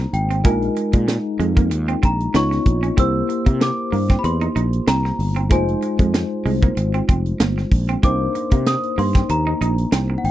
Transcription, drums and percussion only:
0.13 closed hi-hat
0.31 closed hi-hat
0.44 kick, closed hi-hat
0.62 closed hi-hat
0.76 closed hi-hat
0.93 kick, closed hi-hat
1.08 snare, closed hi-hat
1.40 closed hi-hat
1.57 kick, closed hi-hat
1.71 closed hi-hat
1.88 closed hi-hat
2.03 kick, closed hi-hat
2.20 closed hi-hat
2.35 snare, closed hi-hat
2.52 snare, closed hi-hat
2.66 kick, closed hi-hat
2.83 closed hi-hat
2.98 kick, closed hi-hat
3.30 closed hi-hat
3.46 kick, closed hi-hat
3.61 snare, closed hi-hat
3.93 open hi-hat
4.10 kick, snare, closed hi-hat
4.24 closed hi-hat
4.41 closed hi-hat
4.56 closed hi-hat
4.73 closed hi-hat
4.88 snare, closed hi-hat
5.05 snare
5.20 open hi-hat
5.36 closed hi-hat
5.51 kick, closed hi-hat
5.68 closed hi-hat
5.82 closed hi-hat
5.99 kick, closed hi-hat
6.14 snare, closed hi-hat
6.46 open hi-hat
6.63 kick, closed hi-hat
6.77 closed hi-hat
6.94 closed hi-hat
7.09 kick, closed hi-hat
7.26 closed hi-hat
7.40 snare, closed hi-hat
7.58 snare
7.72 kick, open hi-hat
7.89 closed hi-hat
8.03 kick, closed hi-hat
8.35 closed hi-hat
8.51 kick, closed hi-hat
8.66 snare, closed hi-hat
8.83 closed hi-hat
8.99 open hi-hat
9.15 kick, snare, closed hi-hat
9.29 closed hi-hat
9.62 closed hi-hat
9.78 closed hi-hat
9.92 snare, closed hi-hat
10.24 open hi-hat

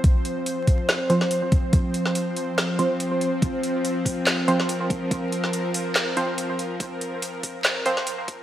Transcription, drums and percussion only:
0.04 kick, closed hi-hat
0.25 closed hi-hat
0.46 closed hi-hat
0.67 kick, closed hi-hat
0.89 snare, closed hi-hat
1.10 closed hi-hat
1.21 snare
1.31 closed hi-hat
1.52 kick, closed hi-hat
1.73 kick, closed hi-hat
1.94 closed hi-hat
2.06 snare
2.15 closed hi-hat
2.37 closed hi-hat
2.58 snare, closed hi-hat
2.79 closed hi-hat
3.00 closed hi-hat
3.21 closed hi-hat
3.42 kick, closed hi-hat
3.64 closed hi-hat
3.85 closed hi-hat
4.06 kick, open hi-hat
4.27 snare, clap, closed hi-hat
4.48 closed hi-hat
4.60 snare
4.69 closed hi-hat
4.90 kick, closed hi-hat
5.11 kick, closed hi-hat
5.32 closed hi-hat
5.44 snare
5.53 closed hi-hat
5.74 open hi-hat
5.96 snare, clap, closed hi-hat
6.17 closed hi-hat
6.38 closed hi-hat
6.59 closed hi-hat
6.80 kick, closed hi-hat
7.01 closed hi-hat
7.22 closed hi-hat
7.43 kick, open hi-hat
7.65 snare, clap, closed hi-hat
7.86 closed hi-hat
7.97 snare
8.07 closed hi-hat
8.28 kick, closed hi-hat

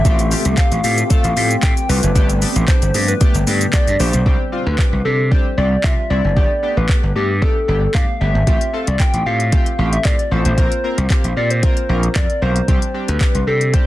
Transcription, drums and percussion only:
0.05 kick, closed hi-hat, shaker
0.19 closed hi-hat, shaker
0.31 open hi-hat, shaker
0.45 closed hi-hat, shaker
0.58 kick, clap, closed hi-hat, shaker
0.72 closed hi-hat, shaker
0.84 open hi-hat, shaker
0.98 closed hi-hat, shaker
1.10 kick, closed hi-hat, shaker
1.24 closed hi-hat, shaker
1.37 open hi-hat, shaker
1.51 closed hi-hat, shaker
1.63 kick, clap, closed hi-hat, shaker
1.77 closed hi-hat, shaker
1.89 open hi-hat, shaker
2.03 closed hi-hat, shaker
2.16 kick, closed hi-hat, shaker
2.29 closed hi-hat, shaker
2.42 open hi-hat, shaker
2.56 closed hi-hat, shaker
2.68 kick, clap, closed hi-hat, shaker
2.82 closed hi-hat, shaker
2.94 open hi-hat, shaker
3.08 closed hi-hat, shaker
3.21 kick, closed hi-hat, shaker
3.35 closed hi-hat, shaker
3.47 open hi-hat, shaker
3.61 closed hi-hat, shaker
3.73 kick, clap, closed hi-hat, shaker
3.88 closed hi-hat, shaker
4.00 open hi-hat, shaker
4.13 closed hi-hat, shaker
4.26 kick
4.79 kick, clap
5.32 kick
5.84 kick, clap
6.37 kick
6.89 kick, clap
7.42 kick
7.95 kick, clap
8.47 kick, closed hi-hat
8.61 closed hi-hat
8.87 closed hi-hat
9.00 kick, clap, closed hi-hat
9.14 closed hi-hat
9.40 closed hi-hat
9.52 kick, closed hi-hat
9.66 closed hi-hat
9.93 closed hi-hat
10.05 kick, clap, closed hi-hat
10.19 closed hi-hat
10.45 closed hi-hat
10.58 kick, closed hi-hat
10.72 closed hi-hat
10.98 closed hi-hat
11.10 kick, clap, closed hi-hat
11.24 closed hi-hat
11.50 closed hi-hat
11.63 kick, closed hi-hat
11.77 closed hi-hat
12.03 closed hi-hat
12.15 kick, clap, closed hi-hat
12.30 closed hi-hat
12.56 closed hi-hat
12.68 kick, closed hi-hat
12.82 closed hi-hat
13.08 closed hi-hat
13.21 kick, clap, closed hi-hat
13.35 closed hi-hat
13.61 closed hi-hat
13.74 kick, closed hi-hat

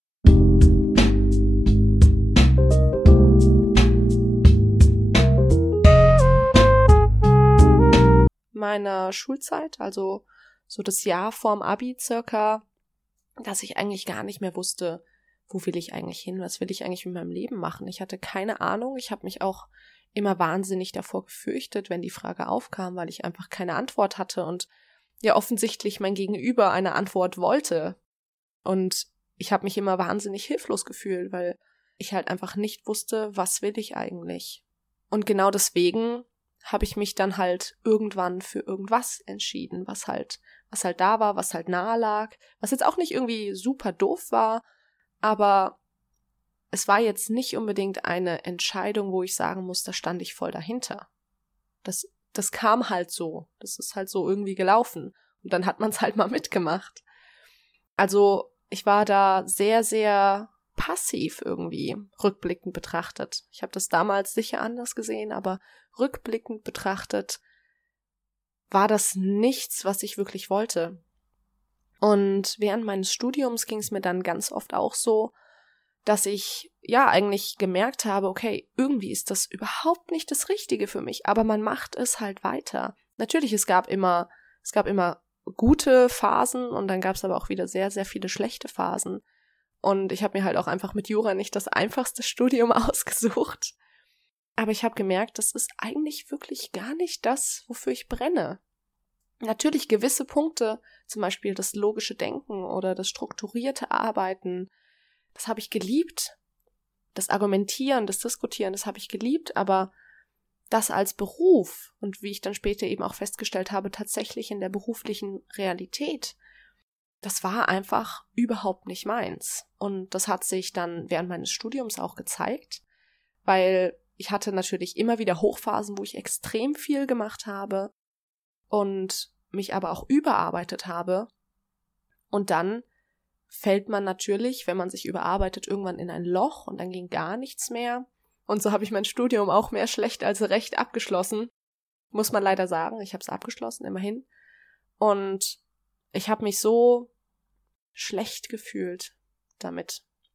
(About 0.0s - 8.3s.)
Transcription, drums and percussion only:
0.26 kick, closed hi-hat
0.61 kick, shaker
0.96 snare, closed hi-hat
1.32 shaker
1.67 closed hi-hat
2.02 kick, shaker
2.36 snare, closed hi-hat
2.71 closed hi-hat, shaker
3.05 kick, closed hi-hat
3.40 shaker
3.75 snare, closed hi-hat
4.10 shaker
4.45 kick, closed hi-hat
4.81 kick, shaker
5.14 snare, closed hi-hat
5.50 shaker
5.84 kick, crash
6.18 closed hi-hat, shaker
6.54 snare, closed hi-hat
6.89 kick, shaker
7.24 closed hi-hat
7.59 kick, shaker
7.93 snare, closed hi-hat

